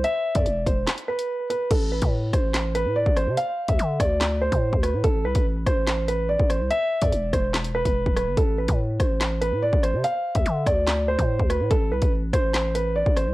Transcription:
<<
  \new Staff \with { instrumentName = "Grand piano" } { \time 4/4 \key a \minor \tempo 4 = 144 e''8. d''8. c''8 r8 b'4 b'8 | a'8 b'8 r8 c''4 b'8 d''8 c''8 | f''8. e''8. d''4 c''4 b'8 | a'8 b'8 r8 c''4 b'8 d''8 c''8 |
e''8. d''8. c''8 r8 b'4 b'8 | a'8 b'8 r8 c''4 b'8 d''8 c''8 | f''8. e''8. d''4 c''4 b'8 | a'8 b'8 r8 c''4 b'8 d''8 c''8 | }
  \new Staff \with { instrumentName = "808-style bass" } { \clef bass \time 4/4 \key a \minor r8. e,16 e,,8 e,,8 r2 | a,,8. a,8. a,,4~ a,,16 a,8 a,,8 c16 | r8. d,16 d8 d,4~ d,16 a,8 d,8 a,16 | a,,8 c,16 a,,8. a,,4.~ a,,16 a,,8 c,16 |
r8. e,16 e,,8 e,,4~ e,,16 e,,8 d,,8 g,,16 | a,,8. a,8. a,,4~ a,,16 a,8 a,,8 c16 | r8. d,16 d8 d,4~ d,16 a,8 d,8 a,16 | a,,8 c,16 a,,8. a,,4.~ a,,16 a,,8 c,16 | }
  \new DrumStaff \with { instrumentName = "Drums" } \drummode { \time 4/4 hh8. <hh bd>16 hh8 <hh bd>8 <hc hh sn>16 hh8 hh16 r8 hh8 | <cymc hh bd>8. <hh bd>16 r8 <hh bd ss>8 <hc hh sn>8 hh8 r16 bd16 <hh ss>8 | hh8. <hh bd>16 hh8 <hh bd ss>8 <hc hh sn>8. <hh bd>16 r16 bd16 <hh ss>8 | <hh bd>8. <hh bd>16 r8 <hh bd ss>8 <hc hh sn>8 hh8 r16 bd16 <hh ss>8 |
hh8. <hh bd>16 hh8 <hh bd ss>8 <hc hh sn>16 hh8 <hh bd>16 r16 bd16 <hh ss>8 | <hh bd>8. <hh bd>16 r8 <hh bd ss>8 <hc hh sn>8 hh8 r16 bd16 <hh ss>8 | hh8. <hh bd>16 hh8 <hh bd ss>8 <hc hh sn>8. <hh bd>16 r16 bd16 <hh ss>8 | <hh bd>8. <hh bd>16 r8 <hh bd ss>8 <hc hh sn>8 hh8 r16 bd16 <hh ss>8 | }
>>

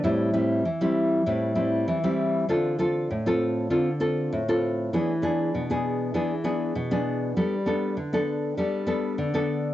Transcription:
\new Staff \with { instrumentName = "Nylon-string guitar" } { \time 4/4 \key a \minor \tempo 4 = 98 << { <g c' e'>8 <g c' e'>8 r16 <g c' e'>8. <g c' e'>8 <g c' e'>8. <g c' e'>8. | <c' f' a'>8 <c' f' a'>8 r16 <c' f' a'>8. <c' f' a'>16 r16 <c' f' a'>8. <c' f' a'>8. | <b d' gis'>16 r16 <b d' gis'>8. <b d' gis'>8. <b d' gis'>16 r16 <b d' gis'>8 r16 <b d' gis'>8. | <b d' a'>16 r16 <b d' a'>8 r16 <b d' a'>8. <b d' a'>8 <b d' a'>8. <b d' a'>8. | } \\ { a,4 e4 a,4 e4 | d4 a,4 d4 a,4 | e4 b,4 e4 b,4 | g4 d4 g4 d4 | } >> }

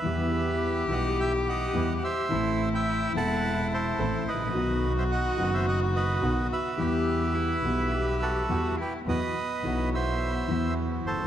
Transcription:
<<
  \new Staff \with { instrumentName = "Bandoneon" } { \time 4/4 \key e \minor \tempo 4 = 106 << { e''4. fis''8 g''8 fis''8.~ fis''32 fis''32 e''8~ | e''8. g''8. a''4 c''4 dis''8~ | dis''8. e''16 fis''8. e''16 fis''8 dis''4 e''8~ | e''2~ e''8 a'4 b'8 |
dis''4. e''4. r8 c''8 | } \\ { b'4. dis''8 e''8 dis''4 c''8~ | c''8. e''8. fis''4 a'4 b'8~ | b'8. c''16 dis''8. c''16 dis''8 b'4 b'8~ | b'2~ b'8 fis'4 g'8 |
b'4. c''4. r8 a'8 | } >> }
  \new Staff \with { instrumentName = "Cello" } { \time 4/4 \key e \minor g'1 | e'1 | fis'1 | g'4 e'4 g'4 fis'8 e'8 |
b1 | }
  \new Staff \with { instrumentName = "Bandoneon" } { \time 4/4 \key e \minor <b e' g'>4. <b e' g'>4. <b e' g'>8 r8 | <c' e' a'>4. <c' e' a'>4. <c' e' a'>8 r8 | <b dis' fis'>4. <b dis' fis'>4. <b dis' fis'>8 r8 | <b e' g'>4. <b e' g'>4. <b e' g'>8 r8 |
<b e' fis'>8 r8 <fis e' fis'>4. <b e' fis'>4. | }
  \new Staff \with { instrumentName = "Upright piano" } { \clef bass \time 4/4 \key e \minor << { <e, e g b g'>4. <b,, b, e g b g'>4. <e, e g b g'>8 r8 | <a,, a, e a c' a'>4. <e,, e, e a c' a'>4. <a,, a, e a c' a'>8 r8 | <b,, b, dis fis b fis'>4. <fis,, fis, dis fis b fis'>4. <b,, b, dis fis b fis'>8 r8 | <e, e g b g'>4. <b,, b, e g b g'>4. <e, e g b g'>8 r8 |
<e, e fis b fis'>8 r8 <b,, b, e fis fis'>4. <e, e fis b fis'>4. | } \\ { r1 | r2. r8 r32 gis,,32 a,,32 ais,,32 | r1 | r1 |
r2. r8 r32 fis,,32 g,,32 r32 | } >> }
  \new Staff \with { instrumentName = "Double bass" } { \clef bass \time 4/4 \key e \minor e,4. b,,4. e,8 r8 | a,,4. e,,4. a,,8 a,,8 | b,,4. fis,,4. b,,8 r8 | e,4. b,,4. e,8 r8 |
e,8 r8 b,,4. e,4 g,,8 | }
>>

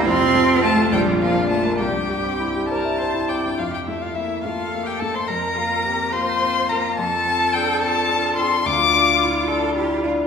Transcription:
<<
  \new Staff \with { instrumentName = "Violin" } { \time 6/8 \key f \major \tempo 4. = 71 c'''4 a''8 g''8 f''8 a''8 | g''4. a''4 g''8 | f''16 g''16 e''16 f''16 e''8 f''8. g''16 a''16 c'''16 | bes''4. c'''4 bes''8 |
a''4 g''8 a''4 c'''8 | d'''4. r4. | }
  \new Staff \with { instrumentName = "Viola" } { \time 6/8 \key f \major f'2. | g'4. bes'8 c''8 d''8 | f'16 g'16 e'16 f'16 e'8 f'8. g'16 a'16 c''16 | bes'4. c''4 bes'8 |
f'4. f'4. | f'2. | }
  \new Staff \with { instrumentName = "Cello" } { \time 6/8 \key f \major c'4 a8 g8 f8 a8 | g4. r4. | r4. a'4. | bes'8 f'8 g'8 f'4. |
a'2. | f'4. a'8 g'8 f'8 | }
  \new Staff \with { instrumentName = "Grand piano" } { \time 6/8 \key f \major f,16 c16 a16 c'16 f'16 a'16 bes,,16 f,16 bes16 d'16 f'16 bes'16 | c,16 g,16 g16 c'16 e'16 g'16 c''16 e''16 c''16 e'16 c'16 g,16 | f,8 a8 bes8 a8 bes8 a8 | f,8 bes8 c'8 bes8 c'8 bes8 |
f,8 c'8 d'8 c'8 d'8 c'8 | d,8 d'8 e'8 d'8 e'8 d'8 | }
>>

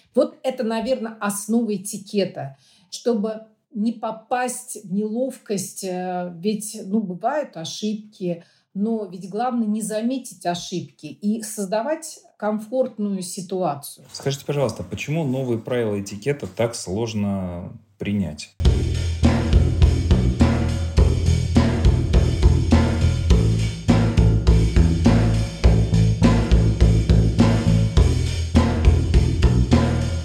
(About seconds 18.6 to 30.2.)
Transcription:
<<
  \new Staff \with { instrumentName = "Picked electric bass" } { \clef bass \time 4/4 \key a \dorian \tempo 4 = 103 e,,4 e,,8 e,,8 e,,8 b,,8 e,,4 | e,,8 e,,8 e,,8 e,,8 e,,8 e,,8 e,,8 e,,8 | a,,4 a,,8 a,,8 a,,8 e,8 a,,4 | a,,8 a,,8 a,,8 a,,8 a,,8 a,,8 a,,8 a,,8 |
e,,4 e,,8 e,,8 e,,8 b,,8 e,,4 | }
  \new DrumStaff \with { instrumentName = "Drums" } \drummode { \time 4/4 <hho bd>8 hho8 <hho sn>8 <hho bd>8 <hho bd>8 <hho bd>8 <hho sn>8 hho8 | <hho bd>8 hho8 <hho sn>8 <hho bd>8 <hho bd>8 <hho bd>8 <hho sn>8 hho8 | <hho bd>8 hho8 <hho sn>8 <hho bd>8 <hho bd>8 <hho bd>8 <hho sn>8 hho8 | <hho bd>8 hho8 <hho sn>8 <hho bd>8 <hho bd>8 <hho bd>8 <hho sn>8 hho8 |
<hho bd>8 hho8 <hho sn>8 <hho bd>8 <hho bd>8 <hho bd>8 <hho sn>8 hho8 | }
>>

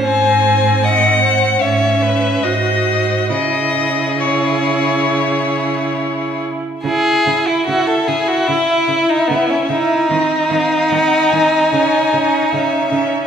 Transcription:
<<
  \new Staff \with { instrumentName = "Violin" } { \time 4/4 \key cis \minor \tempo 4 = 74 gis''4 fis''4 e''4 dis''4 | dis''4 cis''2~ cis''8 r8 | e''1 | dis''8 eis''8 fis''8 gis''4. e''4 | }
  \new Staff \with { instrumentName = "Violin" } { \time 4/4 \key cis \minor bis'4 dis''8 bis'8 cis''8 b'8 bis'4 | gis'2.~ gis'8 r8 | gis'8. e'16 fis'16 a'16 gis'16 fis'16 e'8. dis'16 b16 cis'16 dis'8~ | dis'1 | }
  \new Staff \with { instrumentName = "Viola" } { \time 4/4 \key cis \minor bis2 cis'4 fis'4 | e'4 e'2~ e'8. r16 | e'8 e'8 e'8 e'8 e'8 e'8 e'8 e'8 | bis8 bis8 bis8 bis8 cis'8 cis'8 cis'8 cis'8 | }
  \new Staff \with { instrumentName = "Cello" } { \clef bass \time 4/4 \key cis \minor gis,2 gis,4 gis,4 | cis2.~ cis8. r16 | cis8 cis8 cis8 cis8 cis8 cis8 cis8 cis8 | dis8 dis8 dis8 dis8 cis8 cis8 cis8 cis8 | }
>>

